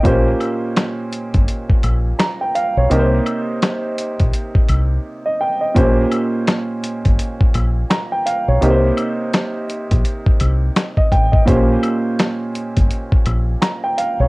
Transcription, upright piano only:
Already playing: D#5
0.03 A#2 A#3 C#4 G4 C5
2.19 A#5
2.41 G5
2.55 F5
2.77 C#5
2.90 C3 A#3 D#4 G4 A#4
2.99 C5
5.26 D#5
5.41 G5
5.61 D#5
5.74 A#2 A#3 C#4 G4 C5
7.90 A#5
8.12 G5
8.26 F5
8.48 C#5
8.61 C3 A#3 D#4 G4 A#4
8.70 C5
10.97 D#5
11.12 G5
11.32 D#5
11.46 A#2 A#3 C#4 G4 C5
13.62 A#5
13.84 G5
13.98 F5
14.20 C#5

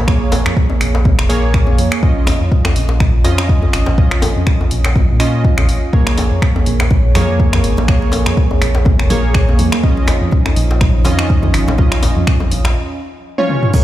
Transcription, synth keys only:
0.07 A#3 G#4 C#5
1.29 A#3 G#4 C#5
2.03 C#4 F4 D#5
3.24 C#4 F4 D#5
3.98 C#4 F4 D#5
5.20 C#4 F4 D#5
5.93 A#3 G#4 C#5
7.15 A#3 G#4 C#5
7.88 A#3 G#4 C#5
9.10 A#3 G#4 C#5
9.83 C#4 F4 D#5
11.05 C#4 F4 D#5
11.78 C#4 F4 D#5
13.38 C#4 F4 C#5
13.74 A#3 G#4 C#5

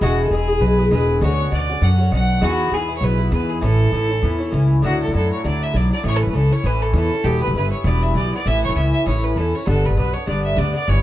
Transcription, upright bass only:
0.01 E1
0.30 E1
0.60 B1
0.91 E1
1.21 D2
1.52 D2
1.81 F#2
2.12 B1
2.42 E2
2.71 E2
3.01 B1
3.32 E2
3.62 A1
3.92 A1
4.23 E2
4.52 C#2
4.83 D2
5.08 D2
5.14 F#2
5.44 D2
5.74 B1
6.04 A1
6.27 A1
6.33 C#2
6.64 A1
6.93 E2
7.24 E1
7.47 E1
7.54 G1
7.84 E1
8.15 B1
8.46 A1
8.69 A1
8.76 C#2
9.06 A1
9.36 E2
9.67 G1
9.90 G1
9.97 B1
10.27 G1
10.57 D2
10.88 G1

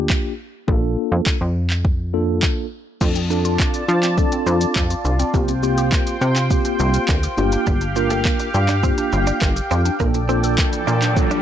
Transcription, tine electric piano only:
Already playing: A#3 D4 F4 G4
0.68 A#3 D4 F4 A4
2.13 A#3 D4 F4 A4
3.01 C4 D4 F4 A4
3.30 C4 D4 F4 A4
4.17 C4 D4 F4 A4
5.34 A#3 C4 F4 G4
5.63 A#3 C4 F4 G4
6.50 A#3 C4 F4 G4
7.37 A#3 D4 F4 G4
7.96 A#3 D4 F4 A#4
8.83 A#3 D4 F4 G4
10.00 A#3 D4 F4 A4
10.29 A#3 D4 F4 A4
11.16 A#3 D4 F4 A4

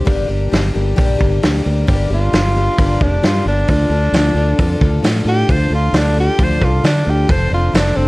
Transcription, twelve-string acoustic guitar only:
0.05 G2 D3 G3 A#3 D4 G4
0.28 G3 A#3 D4 G4
0.50 G3 A#3 D4 G4
0.74 G3 A#3 D4 G4
0.96 G2 D3 G3 A#3 D4 G4
1.19 G3 A#3 D4 G4
1.42 G3 A#3 D4 G4
1.64 G3 A#3 D4 G4
1.87 G2 D3 G3 A#3 D4 G4
2.10 G3 A#3 D4 G4
2.32 G3 A#3 D4 G4
2.55 G3 A#3 D4 G4
2.78 G2 D3 G3 A#3 D4 G4
3.01 G3 A#3 D4 G4
3.22 G3 A#3 D4 G4
3.46 G3 A#3 D4 G4
3.69 D3 F3 D4 F4 A4
3.91 D4 F4 A4
4.14 F3 D4 F4 A4
4.37 D4 F4 A4
4.59 D3 F3 D4 F4 A4
4.81 D4 F4 A4
5.03 F3 D4 F4 A4
5.27 D4 F4 A4
5.49 D3 F3 D4 F4 A4
5.72 D4 F4 A4
5.94 F3 D4 F4 A4
6.17 D4 F4 A4
6.38 D3 F3 D4 F4 A4
6.61 D4 F4 A4
6.83 F3 D4 F4 A4
7.05 D4 F4 A4
7.28 F3 C4 D4 A4
7.50 C4 D4 A4
7.72 F3 C4 D4 A4
7.95 C4 D4 A4

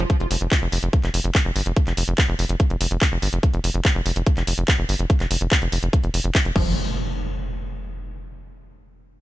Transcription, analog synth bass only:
0.20 F1
0.31 F1
0.41 F1
0.62 F1
0.72 F1
0.83 F1
1.04 F1
1.14 F1
1.24 F1
1.45 F1
1.56 G1
1.66 F1
1.87 F1
1.97 F1
2.08 F1
2.29 F1
2.39 F1
2.49 F1
2.70 F1
2.81 F1
2.91 F1
3.12 F1
3.22 G1
3.33 F1
3.54 F1
3.64 F1
3.74 F1
3.95 F1
4.06 F1
4.16 F1
4.37 F1
4.47 F1
4.58 F1
4.79 F1
4.89 G1
4.99 F1
5.20 F1
5.31 F1
5.41 F1
5.62 F1
5.72 F1
5.83 F1
6.04 F1
6.14 F1
6.24 F1
6.45 F1
6.56 F1

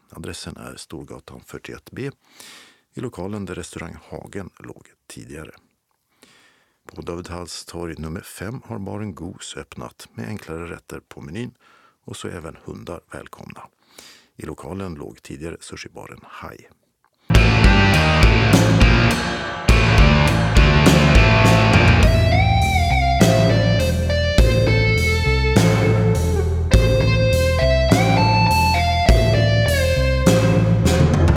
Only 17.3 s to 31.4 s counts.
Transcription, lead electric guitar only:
22.03 E5
22.32 G5
22.79 F5
22.91 F5
23.20 E5
23.50 D5
23.79 C5
24.10 D5
24.38 C5
24.68 A4
26.72 C5
27.01 C5
27.59 E5
27.90 G5
28.17 A5
28.47 A5
28.74 F5
29.06 E5
29.34 D5
29.66 C5

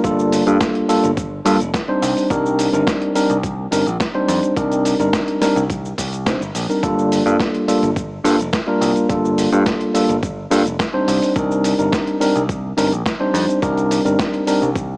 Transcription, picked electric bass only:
0.04 G1
0.47 G2
1.04 G1
1.46 G2
1.60 F1
2.02 C2
2.30 C2
2.73 G1
3.30 C2
3.72 G1
3.86 A#1
4.28 F2
4.57 C2
4.99 G1
5.56 C2
5.98 C2
6.41 G1
6.55 A#1
6.83 G1
7.26 G2
7.83 G1
8.24 G2
8.39 F1
8.81 C2
9.09 G1
9.53 G2
10.09 G1
10.51 G2
10.66 F1
11.08 C2
11.36 C2
11.79 G1
12.36 C2
12.78 G1
12.92 A#1
13.34 F2
13.62 C2
14.05 G1
14.62 C2

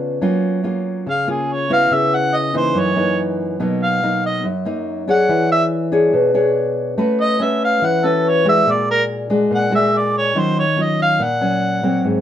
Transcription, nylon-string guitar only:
Already playing: C#3 B3 D4 F4
0.21 F#3 A#3 C#4 F4
0.63 A#3 C#4 F4
1.06 C#3
1.27 A#3 C#4 F4
1.70 B3 E4 F#4
1.91 C#3
2.54 E3 A#3 D#4
2.74 F#2
2.96 E3 A#3 D#4
3.60 B2 F#3 A#3 D#4
4.03 F#3 A#3 D#4
4.44 F#2
4.65 F#3 A#3 D#4
5.08 D4 G#4 C#5
5.29 E3
5.92 D4 G#4 C#5
6.13 B2
6.34 D4 G#4 C#5
6.98 A3 C#4 F#4 B4
7.40 C#4 F#4 B4
7.82 E3
8.04 C#4 F#4 B4
8.45 G#3 D4 F#4
8.66 A#2
9.30 G#3 D4 F#4
9.51 A#2
9.71 G#3 D4 F#4
10.35 D#3 F#3 C#4 F4
10.76 F#3 C#4 F4
11.19 A#2
11.41 F#3 C#4
11.83 F#3 A#3 C4
12.04 G#2

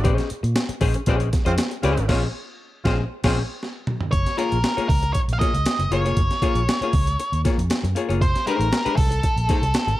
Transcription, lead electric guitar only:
4.11 C#5
4.38 A#4
4.89 A#4
5.13 C#5
5.33 F5
5.39 D#5
5.92 C#5
8.22 C5
8.47 A#4
8.97 A4

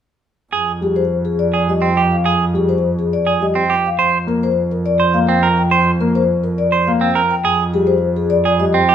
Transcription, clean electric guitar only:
0.53 G#4
1.54 G#4
1.82 C4
1.97 G4
2.25 G#4
3.27 G#4
3.55 C4
3.70 G4
3.99 C5
5.00 C5
5.29 C4
5.43 A#4
5.71 C5
6.72 C5
7.01 C4
7.15 A#4
7.45 G#4
8.45 G#4
8.74 C4
8.89 G4

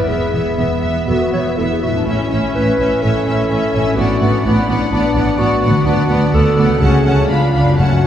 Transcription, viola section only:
0.08 B3
0.34 B3
0.58 B3
0.83 B3
1.08 B3
1.33 B3
1.58 B3
1.83 B3
2.07 C#4
2.31 C#4
2.56 C#4
2.80 C#4
3.04 C#4
3.27 C#4
3.51 C#4
3.75 C#4
3.98 B3
4.22 B3
4.45 B3
4.68 B3
4.91 B3
5.15 B3
5.39 B3
5.62 B3
5.85 B3
6.09 B3
6.33 B3
6.57 B3
6.81 C#4
7.05 C#4
7.29 D4
7.54 D4
7.79 C#4

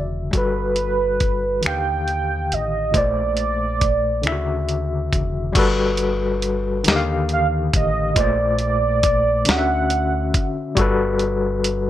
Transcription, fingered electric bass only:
Already playing: E1
0.34 G1
1.66 D#2
2.53 A1
2.95 A#1
4.26 D2
5.14 E1
5.56 G1
6.87 D#2
7.74 A1
8.17 A#1
9.49 D2
10.78 G1

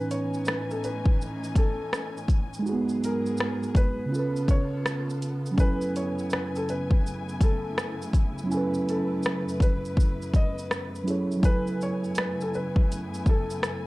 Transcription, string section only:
Already playing: A2 E3 B3 C#4 D#4 G#5
2.65 G#2 F#3 G#4
4.11 C#3 F4 A4
5.58 F#2 A3 E4 G#5
8.51 B4
11.44 F#2 C#3 A3 B3 E4 G#5

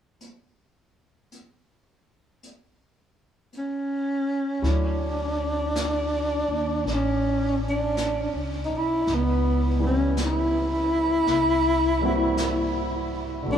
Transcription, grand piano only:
4.62 F#3 A3 E4 C#5
9.79 E3 G3 B3 C#4
9.84 E4
12.00 E3 G3 A#3 C4
12.05 F#4
13.43 D3 F#3
13.48 A3 C#5
13.53 E4

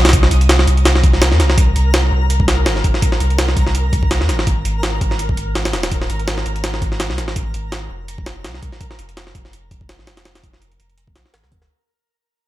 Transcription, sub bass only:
Already playing: C2
0.31 C2
0.67 C2
1.32 F2
1.40 C2
1.76 C2
2.12 C2
2.66 G1
2.84 G1
3.20 C2
3.57 C2
4.21 F2
4.29 G#1
4.65 G#1
5.01 G#1
5.37 G#1
5.73 D#1
6.10 G#1
6.46 G#1
7.10 C#2
7.18 G#1
7.54 G#1
7.90 F1
8.45 C2
8.63 C2
8.99 F1
9.35 F1
9.99 A#1
10.07 F1
10.43 F1
10.80 F1
11.16 C2
11.34 G#1
11.44 C2
11.52 F1

